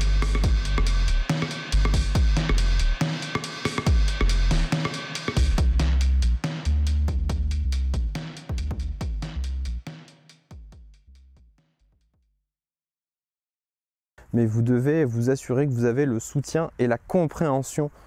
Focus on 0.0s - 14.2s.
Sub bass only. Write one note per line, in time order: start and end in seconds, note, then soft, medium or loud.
0.00 0.76 G1 medium
0.78 1.07 F1 medium
1.08 1.20 D1 loud
1.72 2.05 G1 loud
2.49 2.78 F1 medium
2.79 2.91 D1 medium
4.21 4.50 F1 medium
4.51 4.63 D1 medium
5.37 5.48 C2 loud
5.49 5.57 D1 medium
5.58 6.21 C2 loud
6.22 6.34 A#1 medium
6.65 7.62 D2 medium
7.64 7.93 C2 medium
7.94 8.05 A#1 medium
8.58 8.91 D2 loud
9.35 9.64 C2 medium
9.65 9.77 A#1 medium
11.07 11.35 C2 medium
11.37 11.48 A#1 medium
11.79 12.02 G1 medium
12.01 12.13 A#1 medium